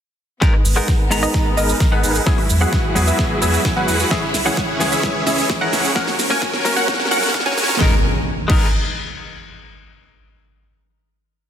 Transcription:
0.41 clean electric guitar G#3 B3 D#4 A#4, string section G#3 B3, supersaw synth D#4 G#4 A#4 B4 D#5, synth pluck D#5, kick, snare, riser, cabasa
0.53 cross-stick
0.65 sub bass G#1, open hi-hat, cabasa
0.76 clean electric guitar G#3 B3 D#4 A#4, supersaw synth D#4 G#4 A#4 B4 F#5, synth pluck F#5, cross-stick, cabasa
0.88 kick, snare, cabasa
1.11 sub bass G#1, clean electric guitar G#3 B3 D#4 A#5, open hi-hat, cabasa
1.23 supersaw synth D#4 G#4 A#4 B4 D#5, synth pluck D#5, cross-stick, cabasa
1.34 kick, snare, cabasa
1.57 sub bass G#1, clean electric guitar G#3 B3 D#4 A#4, supersaw synth D#4 G#4 A#4 B4 D#5, synth pluck D#5, open hi-hat, cabasa
1.69 cabasa
1.80 kick, snare, cabasa
1.91 clean electric guitar G#3 B3 D#4 B4, supersaw synth D#4 G#4 A#4 B4 F#5, synth pluck F#5
2.04 sub bass G#1, open hi-hat, cabasa
2.15 cabasa
2.26 clean electric guitar F#3 B3 E4 G#4, string section F#3 E4, supersaw synth E4 F#4 G#4 B4 E5, synth pluck E5, kick, snare, cabasa
2.38 cross-stick, open hi-hat
2.50 sub bass E2, open hi-hat, cabasa
2.61 clean electric guitar F#3 B3 E4 G#4, supersaw synth E4 F#4 G#4 B4 F#5, synth pluck F#5, cross-stick, cabasa
2.73 kick, snare, cabasa
2.95 sub bass E2, clean electric guitar F#3 B3 E4 G#4, open hi-hat, cabasa
3.07 supersaw synth E4 F#4 G#4 B4 E5, synth pluck E5, cabasa
3.19 kick, snare, cabasa
3.41 sub bass E2, clean electric guitar F#3 B3 E4 G#4, supersaw synth E4 F#4 G#4 B4 E5, synth pluck E5, open hi-hat, cabasa
3.54 cabasa
3.65 kick, snare, cabasa
3.76 clean electric guitar F#3 B3 E4 B4, supersaw synth E4 F#4 G#4 B4 F#5, synth pluck F#5
3.88 sub bass E2, open hi-hat, cabasa
4.00 cabasa
4.11 string section C#3 G#3, clean electric guitar E3 G#3 C#4 G#4, supersaw synth C#4 E4 G#4 C#5 E5, synth pluck E5, kick, snare, cabasa
4.34 sub bass C#2, snare, open hi-hat, cabasa
4.45 clean electric guitar E3 G#3 C#4 G#4, supersaw synth C#4 E4 G#4 C#5 F#5, synth pluck F#5, cabasa
4.57 kick, snare, cabasa
4.80 sub bass C#2, clean electric guitar E3 G#3 C#4 G#4, snare, open hi-hat, cabasa
4.92 supersaw synth C#4 E4 G#4 C#5 E5, synth pluck E5, cabasa
5.03 kick, snare, cabasa
5.26 sub bass C#2, clean electric guitar E3 G#3 C#4 G#4, supersaw synth C#4 E4 G#4 C#5 E5, synth pluck E5, snare, open hi-hat, cabasa
5.38 cabasa
5.50 kick, snare, cabasa
5.61 clean electric guitar E3 G#3 C#4 A#4, supersaw synth C#4 E4 G#4 C#5 F#5, synth pluck F#5
5.73 sub bass C#2, snare, open hi-hat, cabasa
5.85 cabasa
5.95 clean electric guitar F#3 A#3 C#4 A#4, string section F#3 C#4 A#4, supersaw synth C#4 F#4 A#4 C#5 F#5, synth pluck F#5, kick, snare, cabasa
6.07 snare, open hi-hat
6.19 sub bass F#1, snare, open hi-hat, cabasa
6.30 clean electric guitar F#3 A#3 C#4 A#4, supersaw synth C#4 F#4 A#4 C#5 G#5, synth pluck G#5, snare, cabasa
6.42 kick, snare, cabasa
6.54 snare
6.64 sub bass F#1, clean electric guitar F#3 A#3 C#4 A#4, snare, open hi-hat, cabasa
6.76 supersaw synth C#4 F#4 A#4 C#5 F#5, synth pluck F#5, snare, cabasa
6.88 kick, snare, cabasa
6.94 snare
7.00 snare
7.05 snare
7.11 sub bass F#1, clean electric guitar F#3 A#3 C#4 A#4, supersaw synth C#4 F#4 A#4 C#5 F#5, synth pluck F#5, snare, open hi-hat, cabasa
7.17 snare
7.23 snare, cabasa
7.28 snare
7.34 kick, snare, cabasa
7.40 snare
7.45 clean electric guitar F#3 A#3 C#4 C#5, supersaw synth C#4 F#4 A#4 C#5 G#5, synth pluck G#5, snare
7.52 snare
7.57 sub bass F#1, snare, open hi-hat, cabasa
7.63 snare
7.69 snare, cabasa
7.75 snare
7.79 sub bass G#1, clean electric guitar G#3 B3 D#4 A#4, string section B3 G#4 A#4, supersaw synth D#4 G#4 A#4 B4 D#5, synth pluck D#5, kick, snare, impact
8.48 sub bass G#1, clean electric guitar G#3 B3 D#4 A#4, supersaw synth D#4 G#4 A#4 B4 D#5, synth pluck D#5, kick, crash

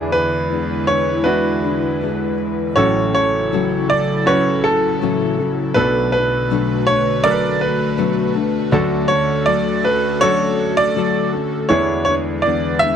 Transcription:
Already playing: grand piano E2 E3 D4 E4 G#4, analog synth pad D3 G#3 E4 B4, nylon-string guitar E3 B3 D4 G#4
0.12 grand piano B4
0.50 nylon-string guitar E3 B3 D4 G#4
0.87 nylon-string guitar B3 D4 G#4, grand piano C#5
1.24 nylon-string guitar E3 B3 D4 G#4, grand piano D4 E4 F#4 B4
1.63 nylon-string guitar B3 D4 G#4
2.01 nylon-string guitar E3 B3 D4 G#4
2.76 grand piano A1 A2 C#4 F#4 A4 C#5, nylon-string guitar A2 E3 F#3 A3 C#4 A4, analog synth pad C#3 F#3 E4 A4
3.14 nylon-string guitar F#3 A3 C#4 A4, grand piano C#5
3.52 nylon-string guitar A2 E3 F#3 A3 C#4 A4
3.89 nylon-string guitar F#3 A3 A4, grand piano D5
4.26 nylon-string guitar F#3 A3 C#4, grand piano C#4 F#4 B4 C#5
4.30 nylon-string guitar A4
4.64 grand piano A4
5.01 nylon-string guitar A2 E3 F#3 A3 C#4 A4
5.39 nylon-string guitar F#3 A3 C#4 A4
5.74 grand piano B1 B2 D4 A4 B4, nylon-string guitar B2 F#3 A3 D4 A4, analog synth pad D3 A3 F#4 B4
6.12 nylon-string guitar A3 D4 A4, grand piano B4
6.50 nylon-string guitar B2 F#3 A3 D4 A4
6.86 nylon-string guitar A3 D4 A4, grand piano C#5
7.24 nylon-string guitar F#3 A3 D4 A4, grand piano D4 A4 A#4 D5
7.31 grand piano B4
7.61 grand piano B4
7.97 nylon-string guitar B2 F#3 A3 D4 A4
8.34 nylon-string guitar A3 D4 A4
8.71 grand piano D2 D3 D4 F#4 A4, nylon-string guitar D3 F#3 A3 C#4 A4, analog synth pad D3 A4
9.08 nylon-string guitar C#4 A4, grand piano C#5
9.12 nylon-string guitar A3
9.46 nylon-string guitar D3 F#3 A3 A4, grand piano D5
9.83 nylon-string guitar A3 C#4 A4, grand piano B4
10.21 nylon-string guitar F#3 A3 C#4 A4, grand piano D4 F#4 A4 C#5
10.77 grand piano D5
10.96 nylon-string guitar D3 F#3 A3 A4
11.33 nylon-string guitar A3 C#4 A4
11.69 grand piano E2 E3 D4 E4 G#4 C#5, analog synth pad D3 G#3 E4 B4, nylon-string guitar E3 B3 D4 G#4
12.05 nylon-string guitar G#4, grand piano C#5
12.09 nylon-string guitar B3 D4
12.42 nylon-string guitar E3 B3, grand piano D5
12.47 nylon-string guitar D4 G#4
12.79 nylon-string guitar G#4, grand piano E5
12.84 nylon-string guitar B3 D4

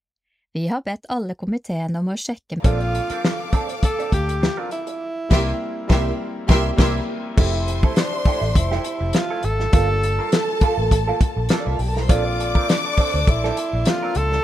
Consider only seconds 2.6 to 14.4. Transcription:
2.62 fingered electric bass A#1, grand piano F3 A#3 C4 D4 A4, clean electric guitar C4 D4 A4, tenor saxophone F4, violin section A4 F5 D6, kick, closed hi-hat
2.80 muted clean electric guitar stroke, closed hi-hat
2.95 muted clean electric guitar stroke, closed hi-hat
3.10 clean electric guitar C4 D4 A#4, muted fingered electric bass stroke, closed hi-hat
3.25 snare
3.40 muted clean electric guitar stroke
3.53 clean electric guitar C4 D4 A4, kick, closed hi-hat
3.69 muted clean electric guitar stroke, closed hi-hat
3.83 tenor saxophone A4, muted clean electric guitar stroke, kick, closed hi-hat
3.99 clean electric guitar C4 D4 A4, closed hi-hat
4.12 fingered electric bass D2, tenor saxophone G4, muted clean electric guitar stroke, kick, closed hi-hat
4.28 muted clean electric guitar stroke, closed hi-hat
4.42 muted clean electric guitar stroke, snare
4.57 clean electric guitar C4 D4 A#4, tenor saxophone F4
4.71 tenor saxophone E4, muted clean electric guitar stroke, closed hi-hat
4.87 muted clean electric guitar stroke, closed hi-hat
5.29 fingered electric bass C2, grand piano G3 A#3 C4 E4 A#4, clean electric guitar A#3 E4, violin section G4 E5 C6, kick, snare, crash
5.88 fingered electric bass C2, grand piano G3 A#3 C4 E4 A#4, clean electric guitar A#3 E4 G4, violin section G4 E5 C6, kick, snare
6.47 fingered electric bass C2, grand piano G3 A#3 C4 E4 A#4, clean electric guitar A#3 E4 G4, violin section G4 E5 C6, kick, snare
6.76 fingered electric bass C2, grand piano G3 A#3 C4 E4 A#4, clean electric guitar A#3 E4 G4, violin section G4 E5 C6, kick, snare, crash
7.35 fingered electric bass F1, grand piano F3 A3 C4 E4 G4, clean electric guitar A3 E4, string section G4 E5 A5, violin section C5 C6, kick, crash
7.40 tenor saxophone E4, clean electric guitar G4
7.54 muted clean electric guitar stroke
7.68 muted clean electric guitar stroke, closed hi-hat
7.83 clean electric guitar A3 E4 A4, kick
7.96 tenor saxophone D4, muted clean electric guitar stroke, snare, closed hi-hat
8.13 muted clean electric guitar stroke
8.25 clean electric guitar A3 E4 G4, muted fingered electric bass stroke, kick, open hi-hat
8.41 fingered electric bass A1, muted clean electric guitar stroke
8.55 fingered electric bass F1, tenor saxophone E4, muted clean electric guitar stroke, kick, closed hi-hat
8.71 clean electric guitar A3 E4 G4, snare
8.84 closed hi-hat
9.00 fingered electric bass F1, muted clean electric guitar stroke
9.13 tenor saxophone F4, muted clean electric guitar stroke, snare, closed hi-hat
9.30 clean electric guitar A3 E4 A4
9.43 fingered electric bass G#1, tenor saxophone A4, muted clean electric guitar stroke, closed hi-hat
9.60 muted clean electric guitar stroke, snare
9.72 fingered electric bass G1, grand piano G3 A#3 D4 F4 A4, string section A#3 F4, clean electric guitar A#3 F4 A4, violin section A4 A5, kick, closed hi-hat
9.89 muted clean electric guitar stroke
10.03 muted clean electric guitar stroke, closed hi-hat
10.19 clean electric guitar A#3 F4 A#4
10.32 snare, closed hi-hat
10.49 muted clean electric guitar stroke
10.61 clean electric guitar A#3 F4 A4, muted fingered electric bass stroke, kick, closed hi-hat
10.78 fingered electric bass A1, muted clean electric guitar stroke
10.91 muted clean electric guitar stroke, kick, closed hi-hat
11.08 clean electric guitar A#3 F4 A4
11.21 muted fingered electric bass stroke, muted clean electric guitar stroke, kick, closed hi-hat
11.36 fingered electric bass A#1, muted clean electric guitar stroke
11.49 clean electric guitar A#3 F4 A4, snare, closed hi-hat
11.58 violin section D4 D5
11.66 fingered electric bass C2, violin section E4 E5
11.73 violin section F4 F5
11.79 fingered electric bass B1, violin section G4 G5, muted clean electric guitar stroke, open hi-hat
11.87 violin section A4 A5
11.94 violin section A#4 A#5, muted clean electric guitar stroke, snare
12.01 violin section C5 C6
12.07 fingered electric bass A#1, grand piano F3 A#3 C4 D4 A4, clean electric guitar C4 D4 A4, tenor saxophone F4, string section A4 D5 C6, violin section D5 D6, kick, closed hi-hat
12.25 muted clean electric guitar stroke
12.39 muted clean electric guitar stroke, closed hi-hat
12.55 clean electric guitar C4 D4 A#4, kick
12.69 tenor saxophone D4, snare, closed hi-hat
12.84 muted clean electric guitar stroke
12.98 clean electric guitar C4 D4 A4, muted fingered electric bass stroke, kick, open hi-hat
13.14 fingered electric bass D2, muted clean electric guitar stroke
13.27 fingered electric bass A#1, tenor saxophone E4, muted clean electric guitar stroke, kick, closed hi-hat
13.44 clean electric guitar C4 D4 A4, snare
13.57 muted clean electric guitar stroke, closed hi-hat
13.73 fingered electric bass A#1, muted clean electric guitar stroke
13.85 grand piano F3 A#3 C4 D4 A4, tenor saxophone F4, muted clean electric guitar stroke, snare, closed hi-hat
14.03 clean electric guitar C4 D4 A#4
14.15 fingered electric bass C#2, tenor saxophone A4, muted clean electric guitar stroke, closed hi-hat
14.32 muted clean electric guitar stroke, snare

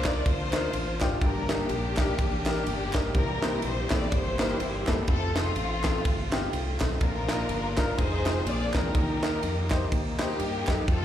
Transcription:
Already playing: fingered electric bass C2, tonewheel organ A#3 D4 F4, string section D4 F4
0.04 upright piano D4 F4 A#4, string section D5, kick, snare, clap, ride
0.25 fingered electric bass D2, string section F4 C5, kick, ride
0.53 upright piano D4 F4 A#4, snare, clap, ride
0.73 fingered electric bass A1, ride
1.01 fingered electric bass G#1, upright piano D4 F4 G4, kick, snare, clap, ride
1.21 fingered electric bass G1, upright piano G2, tonewheel organ A3 D4 G4, string section D4 G4 A#4, kick, ride
1.27 tonewheel organ A#3
1.49 string section A#3 D4 G4, upright piano D4 G4 A#4, snare, clap, ride
1.69 fingered electric bass A#1, ride
1.97 upright piano D4 G4 A#4, kick, snare, clap, ride
2.19 fingered electric bass A1, kick, ride
2.46 string section A#3 D4 G4, upright piano D4 G4 A#4, snare, clap, ride
2.67 fingered electric bass G1, ride
2.93 upright piano D4 G4 A#4, kick, snare, clap, ride
3.14 fingered electric bass C2, upright piano C3, tonewheel organ E3 G3 A#3 C4 G4, string section E4 G4 A#4, kick, ride
3.42 upright piano A#3 C4 E4 G4 C5, snare, clap, ride
3.62 fingered electric bass A#1, string section C5, ride
3.90 fingered electric bass A1, upright piano A#3 C4 E4 G4 A4, string section D5, kick, snare, clap, ride
4.12 fingered electric bass G1, string section E4 G4 C5, kick, ride
4.39 upright piano A#3 C4 E4 G4 A#4, snare, clap, ride
4.60 fingered electric bass G1, ride
4.87 fingered electric bass F#1, upright piano A#3 C4 E4 G4 A4, kick, snare, clap, ride
5.08 fingered electric bass F1, tonewheel organ A3 C4 F4, string section C4 F4 A4, kick, ride
5.36 string section A3 C4 F4, upright piano C4 F4 A4, snare, clap, ride
5.56 fingered electric bass A1, ride
5.83 upright piano C4 F4 A4, kick, snare, clap, ride
6.05 fingered electric bass G1, kick, ride
6.32 upright piano C4 F4 G4, snare, clap, ride
6.53 fingered electric bass C2, upright piano A3 F4, ride
6.80 fingered electric bass B1, upright piano C4 A4, kick, snare, clap, ride
7.01 fingered electric bass A#1, upright piano A#2, tonewheel organ A#3 D4 F4, string section D4 F4 A#4, kick, ride
7.29 upright piano D4 F4 A#4, snare, clap, ride
7.49 fingered electric bass G1, ride
7.77 upright piano D4 F4 A#4, kick, snare, clap, ride
7.97 fingered electric bass F1, tonewheel organ F3 G#3 C4 D#4 G#4, string section D#4 G#4 C5, kick, ride
8.26 upright piano G#3 C4 D#4 F4 C5, snare, clap, ride
8.46 fingered electric bass A#1, upright piano A#2, tonewheel organ F3 A#3 C4 D4 G#4, string section F4 G#4 D5, ride
8.74 fingered electric bass E2, upright piano G#3 C4 D4 F4 A#4, string section D#4 G4 A#4, kick, snare, clap, ride
8.94 fingered electric bass D#2, upright piano D#3, tonewheel organ A#3 D#4 F#4, kick, ride
9.01 tonewheel organ G4
9.22 upright piano D#4 G4 A#4, snare, clap, ride
9.43 fingered electric bass F2, ride
9.70 upright piano D#4 G4 C5, kick, snare, clap, ride
9.92 fingered electric bass D#2, kick, ride
10.18 string section A#3 D#4 G4, upright piano D#4 G4 C5, snare, clap, ride
10.40 fingered electric bass G2, ride
10.67 fingered electric bass F#2, upright piano D#4 G4 A4, kick, snare, clap, ride
10.88 fingered electric bass F2, tonewheel organ A3 C4 F4, string section C4 F4 A4, kick, ride

